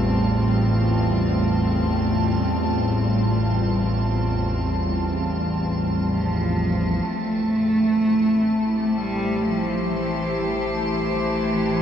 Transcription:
Already playing: A1 E2 A2 G3 C4 F4 A5
6.09 F3
7.03 A1 A3 A5
7.08 A3
7.53 E4
8.71 G4
8.91 C5
8.96 G3
9.44 F3
9.89 E3
10.87 E3

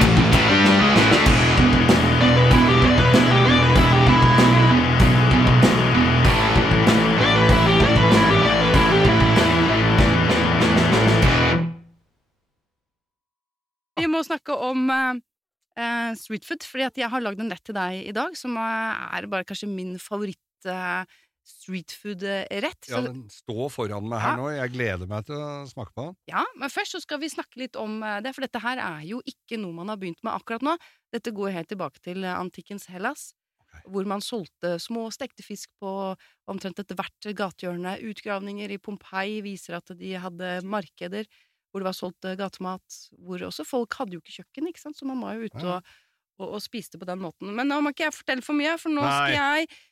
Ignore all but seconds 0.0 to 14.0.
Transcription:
0.01 A1 A2 E3, kick, ride
0.17 A1 A2 E3, kick
0.32 A1 A2 E3, kick, ride
0.48 G2 G3 D4 G4
0.64 snare
0.80 C#2 C#3 G#3
0.96 A1 A2 E3, snare
1.11 D2 D3 A3, snare
1.26 E1 E2 B2 E3 G#3, kick, crash
1.35 E3 G#3
1.42 E3 G#3
1.50 E3 G#3
1.57 E1 E2 B2 E3 G#3, kick
1.65 E3 G#3
1.73 E3 G#3, kick
1.81 E3 G#3
1.88 E1 E2 B2 E3 G#3, snare, open hi-hat
1.96 E3 G#3
2.05 E3 G#3
2.12 E3 G#3
2.19 E1 E2 B2 E3 G#3 D5
2.27 E3 G#3
2.36 E3 G#3 B4
2.44 E3 G#3
2.50 E1 E2 B2 E3 G#3 E4, kick, open hi-hat
2.58 E3 G#3
2.66 E3 G#3 G4
2.74 E3 G#3
2.82 E2 B2 E3 G#3 D5, kick
2.90 E3 G#3
2.97 E3 G#3 B4, kick
3.06 E3 G#3
3.13 D2 E2 B2 E3 G#3 E4, snare, open hi-hat
3.19 E3 G#3
3.28 E3 G#3 G4
3.36 E3 G#3
3.44 E1 E2 B2 E3 G#3 D5
3.53 E3 G#3
3.59 E3 G#3 B4
3.67 E3 G#3
3.76 E1 E2 B2 E3 G#3 E4, kick, open hi-hat
3.83 E3 G#3
3.91 E3 G#3 G4
3.99 E3 G#3
4.07 E1 E2 B2 E3 G#3 E4, kick
4.16 E3 G#3
4.22 E3 G#3, kick
4.31 E3 G#3
4.38 B1 E2 B2 E3 G#3, snare, open hi-hat
4.47 E3 G#3
4.54 E3 G#3
4.61 E3 G#3
4.70 E1 E2 B2 E3 G#3
4.77 E3 G#3
4.85 E3 G#3
4.93 E3 G#3
4.99 B1 E2 B2 E3 G#3, kick, open hi-hat
5.09 E3 G#3
5.16 E3 G#3
5.24 E3 G#3
5.31 B1 E2 B2 E3 G#3, kick
5.39 E3 G#3
5.47 E3 G#3, kick
5.55 E3 G#3
5.62 B1 E2 B2 E3 G#3, snare, open hi-hat
5.71 E3 G#3
5.78 E3 G#3
5.86 E3 G#3
5.93 E1 E2 B2 E3 G#3
6.02 E3 G#3
6.09 E3 G#3
6.17 E3 G#3
6.25 A1 A2 E3 A3, kick, open hi-hat
6.33 A2 E3
6.41 A2 E3
6.48 A2 E3
6.56 A1 A2 E3, kick
6.64 A2 E3
6.71 A2 E3, kick
6.80 A2 E3
6.87 A1 A2 E3, snare, open hi-hat
6.95 A2 E3
7.03 A2 E3
7.11 A2 E3
7.18 A1 A2 E3 D5
7.26 A2 E3
7.33 A2 E3 B4
7.41 A2 E3
7.49 A1 A2 E3 E4, kick, open hi-hat
7.56 A2 E3
7.63 A2 E3 G4
7.72 A2 E3
7.79 A2 E3, kick
7.83 A2 D5
7.89 E3
7.94 A2 E3 B4, kick
8.02 A2 E3
8.10 G#1 A2 E3, snare, open hi-hat
8.16 A2 E3 E4
8.25 A2 E3
8.30 A2 G4
8.35 E3
8.40 A1 A2 E3
8.45 A2 D5
8.49 E3
8.56 A2 E3
8.61 A2 B4
8.65 E3
8.73 A1 A2 E3 E4, kick, open hi-hat
8.81 A2 E3
8.89 A2 E3 G4
8.96 A2 E3
9.03 A1 A2 E3, kick
9.09 A2 E4
9.13 E3
9.20 A2 E3, kick
9.27 A2 E3
9.35 E2 A2 E3, snare, open hi-hat
9.44 A2 E3
9.51 A2 E3
9.59 A2 E3
9.67 A1 A2 E3
9.74 A2 E3
9.82 A2 E3
9.90 A2 E3
9.98 E2 A2 E3, kick, snare
10.05 A2 E3
10.14 A2 E3
10.21 A2 E3
10.29 E2 A2 E3, snare
10.37 A2 E3
10.44 A2 E3
10.52 A2 E3
10.60 E2 A2 E3, snare
10.68 A2 E3
10.75 A2 E3, snare
10.83 A2 E3
10.91 A1 A2 E3, snare
10.98 A2 E3
11.07 A2 E3, snare
11.15 A2 E3
11.22 E1 E2 B2 E3, kick, crash

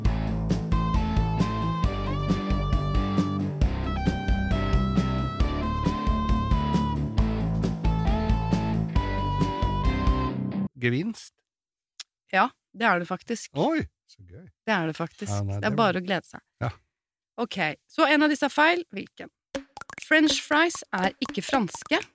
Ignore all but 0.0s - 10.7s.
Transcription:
0.05 A1 A2 E3 A3, kick, open hi-hat
0.27 A2 E3, open hi-hat
0.49 A2 E3, snare, open hi-hat
0.71 A1 A2 E3 C5, kick, open hi-hat
0.94 E1 A2 E3 A3 A4, kick, open hi-hat
1.16 A1 A2 E3, kick, open hi-hat
1.39 A2 E3 A3 C5, snare, open hi-hat
1.61 A2 E3, open hi-hat
1.84 G1 G2 D3 G3 D5, kick, open hi-hat
2.06 G2 D3 D5, open hi-hat
2.18 snare
2.28 G2 D3 G3, snare, open hi-hat
2.50 G1 G2 D3, kick, open hi-hat
2.72 G1 G2 D3, kick, open hi-hat
2.94 G2 D3 G3, kick, open hi-hat
3.17 G2 D3, snare, open hi-hat
3.39 G2 D3, open hi-hat
3.61 C1 C2 G2 C3, kick, open hi-hat
3.84 C2 G2 E5, open hi-hat
3.96 G5, snare
4.06 C2 G2 G5, snare, open hi-hat
4.28 C1 C2 G2, kick, open hi-hat
4.51 G1 C2 G2 C3 E5, kick, open hi-hat
4.73 C2 G2, kick, open hi-hat
4.96 C2 G2 C3 E5, snare, open hi-hat
5.18 C2 G2, open hi-hat
5.40 D1 D2 A2 D3 D5, kick, open hi-hat
5.62 D2 A2 C5, open hi-hat
5.75 snare
5.84 D2 A2 D3 C5, snare, open hi-hat
6.07 D1 D2 A2, kick, open hi-hat
6.29 D1 D2 A2, kick, open hi-hat
6.51 D2 A2 D3, kick, open hi-hat
6.56 B4
6.73 D2 A2, snare, open hi-hat
6.95 D2 A2, open hi-hat
7.17 A1 A2 E3 A3, kick, open hi-hat
7.39 A2 E3, open hi-hat
7.53 snare
7.62 A2 E3, snare, open hi-hat
7.83 A1 A2 E3 A4, kick, open hi-hat
7.97 snare
8.05 E1 A2 E3 A3 A4, kick, open hi-hat
8.29 A1 A2 E3, kick, open hi-hat
8.51 A2 E3 A3, snare, open hi-hat
8.73 A2 E3, open hi-hat
8.95 G1 G2 D3 G3 B4, kick, open hi-hat
9.18 G2 D3, open hi-hat
9.30 snare
9.38 G2 D3 G3, snare, open hi-hat
9.62 G1 G2 D3, kick, open hi-hat
9.84 C1 C2 G2 C3 C5, kick, open hi-hat
10.06 C2 G2 C3, kick, open hi-hat
10.28 C2 G2
10.51 C2 G2

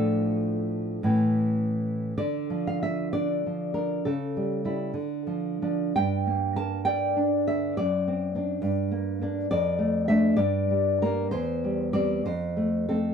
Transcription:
Already playing: A2 F3 D4 F4 A4
1.03 A2 E3 C#4
2.18 D3 D5
2.50 F3
2.67 F5
2.83 F4 E5
3.13 D4 D5
3.46 F3
3.74 D4 A#4
4.05 C#3 A4
4.37 G3
4.65 G3 E4
4.94 D3
5.27 F3
5.62 F3 D4
5.96 G2 G5
6.27 A#3
6.56 A#4 A5
6.85 D5 G5
7.17 D4
7.47 D3 E5
7.77 F#2 D5
8.08 C4
8.35 C4 D4
8.62 G2
8.91 A#3
9.21 A#3 D4
9.51 F2 D5
9.79 A3
10.08 A3 D4 E5
10.37 G2 D5
10.70 G3
11.02 G3 A#3 A#4
11.31 E2 C5
11.64 G3
11.93 G3 C4 D5
12.26 F2 C5
12.57 A3
12.89 A3 C4 A4

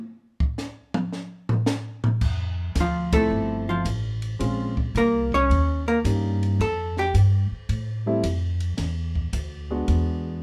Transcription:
0.40 kick
0.58 snare, hi-hat pedal
0.94 mid tom
1.13 snare
1.49 floor tom
1.66 snare, hi-hat pedal
2.04 floor tom
2.21 F2, kick, crash
2.75 D2, kick, snare, hi-hat pedal, ride
2.80 F3 F4
3.13 F3 A3 C4 E4 A4, kick, ride
3.31 G1
3.69 F3 F4
3.85 A1, kick, hi-hat pedal, ride
4.22 ride
4.39 A#1 G#3 C4 C#4 F4, kick, ride
4.77 kick
4.95 C2 A#3 A#4, kick, hi-hat pedal, ride
5.32 C#4 C#5, kick
5.50 D#2, kick, ride
5.88 A#3 A#4
6.04 G2 G3 A#3 C#4 D#4, kick, hi-hat pedal, ride
6.43 ride
6.60 F2 A4, kick, ride
6.97 G4, snare
7.14 G2, kick, hi-hat pedal, ride
7.51 muted upright bass stroke
7.69 A2, kick, ride
8.06 G3 A3 C4 E4
8.24 F2, kick, hi-hat pedal, ride
8.60 ride
8.77 E2, kick, snare, ride
9.15 kick
9.33 D2, kick, hi-hat pedal, ride
9.70 G#3 B3 D4 F#4
9.88 E2, kick, ride

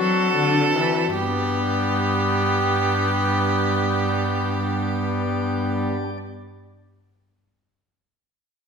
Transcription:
Already playing: C4 D4 F#4
0.00 F#3 F#4 A4
0.36 D3
0.75 E3
1.13 G2 G3 B3 G4
1.21 B3
1.28 D4
1.35 G4
1.42 D5

